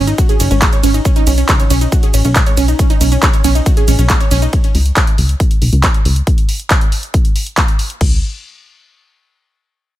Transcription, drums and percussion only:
0.07 closed hi-hat, shaker
0.18 kick, closed hi-hat, shaker
0.29 closed hi-hat, shaker
0.40 open hi-hat, ride, shaker
0.51 closed hi-hat, shaker
0.62 kick, clap, closed hi-hat, shaker
0.73 closed hi-hat, shaker
0.83 open hi-hat, ride, shaker
0.94 closed hi-hat, shaker
1.05 kick, closed hi-hat, shaker
1.16 closed hi-hat, shaker
1.27 open hi-hat, ride, shaker
1.38 closed hi-hat, shaker
1.49 kick, clap, closed hi-hat, shaker
1.60 closed hi-hat, shaker
1.70 open hi-hat, ride, shaker
1.81 closed hi-hat, shaker
1.92 kick, closed hi-hat, shaker
2.03 closed hi-hat, shaker
2.14 open hi-hat, ride, shaker
2.25 closed hi-hat, shaker
2.36 kick, clap, closed hi-hat, shaker
2.46 closed hi-hat, shaker
2.57 open hi-hat, ride, shaker
2.68 closed hi-hat, shaker
2.79 kick, closed hi-hat, shaker
2.90 closed hi-hat, shaker
3.01 open hi-hat, ride, shaker
3.12 closed hi-hat, shaker
3.23 kick, clap, closed hi-hat, shaker
3.33 closed hi-hat, shaker
3.44 open hi-hat, ride, shaker
3.55 closed hi-hat, shaker
3.66 kick, closed hi-hat, shaker
3.77 closed hi-hat, shaker
3.88 open hi-hat, ride, shaker
3.99 closed hi-hat, shaker
4.10 kick, clap, closed hi-hat, shaker
4.20 closed hi-hat, shaker
4.31 open hi-hat, ride, shaker
4.42 closed hi-hat, shaker
4.53 kick, closed hi-hat
4.64 closed hi-hat
4.75 open hi-hat
4.86 closed hi-hat
4.96 kick, clap, closed hi-hat
5.07 closed hi-hat
5.18 open hi-hat
5.29 closed hi-hat
5.40 kick, closed hi-hat
5.51 closed hi-hat
5.62 open hi-hat
5.73 closed hi-hat
5.83 kick, clap, closed hi-hat
5.94 closed hi-hat
6.05 open hi-hat
6.16 closed hi-hat
6.27 kick, closed hi-hat
6.38 closed hi-hat
6.49 open hi-hat
6.60 closed hi-hat
6.70 kick, clap, closed hi-hat
6.81 closed hi-hat
6.92 open hi-hat
7.03 closed hi-hat
7.14 kick, closed hi-hat
7.25 closed hi-hat
7.36 open hi-hat
7.46 closed hi-hat
7.57 kick, clap, closed hi-hat
7.68 closed hi-hat
7.79 open hi-hat
7.90 closed hi-hat
8.01 kick, crash

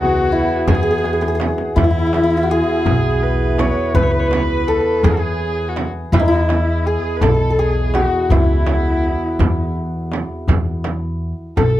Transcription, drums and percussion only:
0.31 tombak ka
0.68 tombak dum, frame drum
1.04 tombak tek
1.22 tombak ka
1.40 tombak tek, frame drum
1.58 tombak ka
1.77 tombak dum, frame drum
2.13 tombak tek, frame drum
2.86 tombak dum, frame drum
3.22 tombak ka
3.58 tombak tek, frame drum
3.95 tombak dum, frame drum
4.31 tombak tek, frame drum
5.03 tombak dum, frame drum
5.40 tombak ka
5.76 tombak tek, frame drum
6.13 tombak dum, frame drum
6.49 tombak tek, frame drum
7.21 tombak dum, frame drum
7.58 tombak ka
7.94 tombak tek, frame drum
8.30 tombak dum, frame drum
8.67 tombak tek, frame drum
9.39 tombak dum, frame drum
9.75 tombak ka
10.12 tombak tek, frame drum
10.48 tombak dum, frame drum
10.66 tombak ka
10.84 tombak tek, frame drum
11.57 tombak dum, frame drum

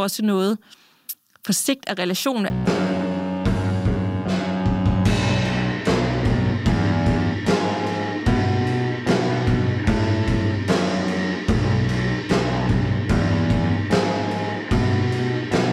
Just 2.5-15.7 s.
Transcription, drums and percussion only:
2.65 snare, open hi-hat
3.45 kick, open hi-hat
3.85 kick
4.27 snare
4.66 kick
4.86 kick
5.05 kick, crash
5.45 crash
5.85 snare, crash
6.25 kick, crash
6.66 kick, crash
7.06 kick, crash
7.46 snare, crash
7.86 crash
8.26 kick, crash
8.67 crash
9.07 snare, crash
9.47 kick, crash
9.87 kick, crash
10.28 kick, crash
10.68 snare, crash
11.08 crash
11.48 kick, crash
11.89 crash
12.29 snare, crash
12.69 kick, crash
13.09 kick, crash
13.50 kick, crash
13.91 snare, crash
14.31 crash
14.71 kick, crash
15.12 crash
15.52 snare, crash

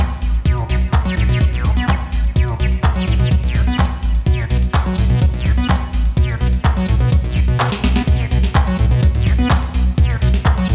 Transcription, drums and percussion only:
0.10 closed hi-hat
0.22 open hi-hat
0.34 closed hi-hat
0.46 kick, closed hi-hat
0.58 closed hi-hat
0.70 open hi-hat
0.82 closed hi-hat
0.93 kick, clap, closed hi-hat
1.06 closed hi-hat
1.17 open hi-hat
1.29 closed hi-hat
1.41 kick, closed hi-hat
1.53 closed hi-hat
1.65 kick, open hi-hat
1.77 closed hi-hat
1.88 kick, clap, closed hi-hat
2.01 closed hi-hat
2.12 open hi-hat
2.24 closed hi-hat
2.36 kick, closed hi-hat
2.48 closed hi-hat
2.60 open hi-hat
2.72 closed hi-hat
2.84 kick, clap, closed hi-hat
2.96 closed hi-hat
3.08 open hi-hat
3.20 closed hi-hat
3.31 kick, closed hi-hat
3.44 closed hi-hat
3.55 kick, open hi-hat
3.67 closed hi-hat
3.79 kick, clap, closed hi-hat
3.91 closed hi-hat
4.03 open hi-hat
4.15 closed hi-hat
4.26 kick, closed hi-hat
4.39 closed hi-hat
4.50 open hi-hat
4.63 closed hi-hat
4.74 kick, clap, closed hi-hat
4.86 closed hi-hat
4.98 open hi-hat
5.10 closed hi-hat
5.22 kick, closed hi-hat
5.34 closed hi-hat
5.46 kick, open hi-hat
5.58 closed hi-hat
5.69 kick, clap, closed hi-hat
5.82 closed hi-hat
5.93 open hi-hat
6.05 closed hi-hat
6.17 kick, closed hi-hat
6.29 closed hi-hat
6.41 open hi-hat
6.53 closed hi-hat
6.65 kick, clap, closed hi-hat
6.77 open hi-hat
6.89 open hi-hat
7.01 closed hi-hat
7.12 kick, closed hi-hat
7.24 closed hi-hat
7.36 kick, open hi-hat
7.48 closed hi-hat
7.60 clap, closed hi-hat
7.72 snare, closed hi-hat
7.84 snare, open hi-hat
7.96 snare, closed hi-hat
8.07 kick, closed hi-hat, crash
8.20 closed hi-hat
8.31 open hi-hat
8.43 snare, closed hi-hat
8.55 kick, clap, closed hi-hat
8.67 closed hi-hat
8.79 open hi-hat
8.91 closed hi-hat
9.03 kick, closed hi-hat
9.15 closed hi-hat, mid tom
9.27 kick, open hi-hat
9.50 kick, clap, closed hi-hat
9.62 closed hi-hat
9.74 open hi-hat
9.98 kick, closed hi-hat
10.10 closed hi-hat
10.22 open hi-hat
10.34 snare, closed hi-hat
10.46 kick, clap, closed hi-hat
10.58 closed hi-hat
10.69 open hi-hat

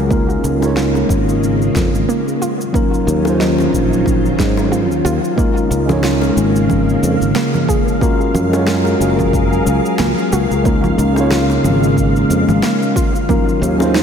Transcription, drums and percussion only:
0.11 kick, cabasa
0.30 cabasa
0.44 cabasa
0.62 high bongo, cabasa
0.77 snare, cabasa
0.95 high bongo, cabasa
1.09 kick, cabasa
1.29 cabasa
1.43 cabasa
1.62 cabasa
1.75 kick, snare, cabasa
1.95 cabasa
2.10 cabasa
2.28 cabasa
2.42 cabasa
2.61 cabasa
2.74 kick, cabasa
2.94 cabasa
3.08 cabasa
3.25 high bongo, cabasa
3.41 snare, cabasa
3.58 high bongo, cabasa
3.73 kick, cabasa
3.93 cabasa
4.06 kick, cabasa
4.26 cabasa
4.39 kick, snare, cabasa
4.57 high bongo, cabasa
4.73 cabasa
4.92 cabasa
5.06 cabasa
5.24 cabasa
5.38 kick, cabasa
5.57 cabasa
5.72 cabasa
5.89 high bongo, low conga, cabasa
6.04 snare, cabasa
6.22 high bongo, cabasa
6.38 cabasa
6.56 cabasa
6.70 kick, low conga, cabasa
6.89 cabasa
7.03 cabasa
7.22 cabasa
7.36 snare, cabasa
7.54 low conga, cabasa
7.68 kick, cabasa
7.88 cabasa
8.01 kick, cabasa
8.21 cabasa
8.35 low conga, cabasa
8.53 high bongo, cabasa
8.67 snare, cabasa
8.85 high bongo, cabasa
9.01 cabasa
9.19 kick, low conga, cabasa
9.33 kick, cabasa
9.53 cabasa
9.67 cabasa
9.85 cabasa
9.99 snare, low conga, cabasa
10.18 cabasa
10.33 cabasa
10.51 cabasa
10.65 kick, cabasa
10.84 low conga, cabasa
10.99 cabasa
11.16 high bongo, cabasa
11.31 snare, cabasa
11.50 high bongo, cabasa
11.64 low conga, cabasa
11.83 cabasa
11.97 kick, cabasa
12.16 cabasa
12.31 cabasa
12.49 low conga, cabasa
12.63 snare, cabasa
12.82 cabasa
12.96 kick, cabasa
13.15 cabasa
13.29 kick, low conga, cabasa
13.49 cabasa
13.63 cabasa
13.80 high bongo, cabasa
13.95 snare, cabasa

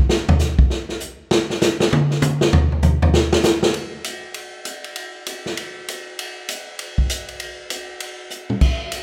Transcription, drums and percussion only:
0.09 snare
0.29 floor tom
0.39 snare, hi-hat pedal
0.59 kick
0.70 snare
0.89 snare
1.00 hi-hat pedal
1.31 snare
1.50 snare
1.61 snare, hi-hat pedal
1.80 snare
1.93 high tom
2.11 snare
2.22 hi-hat pedal, high tom
2.41 snare
2.53 floor tom
2.72 floor tom
2.82 floor tom, hi-hat pedal
3.02 floor tom
3.14 snare
3.33 snare
3.43 snare, hi-hat pedal
3.63 snare
3.74 ride
4.04 hi-hat pedal, ride
4.34 ride
4.65 hi-hat pedal, ride
4.84 ride
4.96 ride
5.26 hi-hat pedal, ride
5.46 snare
5.57 ride
5.88 hi-hat pedal, ride
6.19 ride
6.49 hi-hat pedal, ride
6.79 ride
6.98 kick
7.10 hi-hat pedal, ride
7.28 ride
7.40 ride
7.70 hi-hat pedal, ride
8.00 ride
8.30 hi-hat pedal
8.50 mid tom
8.61 kick, crash
8.92 hi-hat pedal, ride

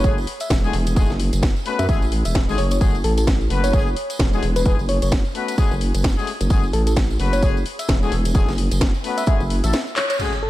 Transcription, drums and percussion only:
0.04 kick, closed hi-hat, tambourine
0.18 tambourine
0.27 open hi-hat
0.40 closed hi-hat, tambourine
0.50 kick, snare, closed hi-hat, tambourine
0.64 tambourine
0.73 open hi-hat
0.87 closed hi-hat, tambourine
0.96 kick, closed hi-hat, tambourine
1.10 snare, tambourine
1.20 open hi-hat
1.33 closed hi-hat, tambourine
1.43 kick, snare, closed hi-hat, tambourine
1.56 tambourine
1.66 open hi-hat
1.79 closed hi-hat, tambourine
1.89 kick, closed hi-hat, tambourine
2.02 tambourine
2.12 open hi-hat
2.25 closed hi-hat, tambourine
2.35 kick, snare, closed hi-hat
2.49 tambourine
2.58 open hi-hat
2.71 closed hi-hat, tambourine
2.81 kick, closed hi-hat, tambourine
2.95 tambourine
3.04 open hi-hat
3.17 closed hi-hat, tambourine
3.27 kick, snare, closed hi-hat, tambourine
3.41 tambourine
3.50 open hi-hat
3.64 closed hi-hat, tambourine
3.73 kick, closed hi-hat, tambourine
3.87 tambourine
3.96 open hi-hat
4.10 closed hi-hat, tambourine
4.19 kick, snare, closed hi-hat, tambourine
4.33 tambourine
4.43 open hi-hat
4.56 closed hi-hat, tambourine
4.65 kick, closed hi-hat, tambourine
4.79 tambourine
4.89 open hi-hat
5.02 closed hi-hat, tambourine
5.11 kick, snare, closed hi-hat, tambourine
5.25 tambourine
5.35 open hi-hat
5.48 closed hi-hat, tambourine
5.58 kick, closed hi-hat, tambourine
5.71 tambourine
5.81 open hi-hat
5.95 closed hi-hat, tambourine
6.04 kick, snare, closed hi-hat, tambourine
6.19 tambourine
6.27 open hi-hat
6.41 closed hi-hat, tambourine
6.50 kick, closed hi-hat, tambourine
6.64 tambourine
6.73 open hi-hat
6.87 closed hi-hat, tambourine
6.96 kick, snare, closed hi-hat, tambourine
7.10 tambourine
7.20 open hi-hat
7.33 closed hi-hat, tambourine
7.43 kick, closed hi-hat, tambourine
7.57 tambourine
7.66 open hi-hat
7.79 closed hi-hat, tambourine
7.88 kick, snare, closed hi-hat, tambourine
8.03 tambourine
8.12 open hi-hat
8.25 closed hi-hat, tambourine
8.34 kick, closed hi-hat, tambourine
8.48 snare, tambourine
8.58 open hi-hat
8.71 closed hi-hat, tambourine
8.81 kick, snare, closed hi-hat, tambourine
8.94 tambourine
9.04 open hi-hat
9.18 closed hi-hat, tambourine
9.26 kick, closed hi-hat, tambourine
9.40 tambourine
9.50 open hi-hat
9.64 closed hi-hat, tambourine
9.73 snare, closed hi-hat, tambourine
9.87 tambourine
9.96 clap, open hi-hat
10.10 closed hi-hat, tambourine
10.20 tambourine, crash
10.32 tambourine

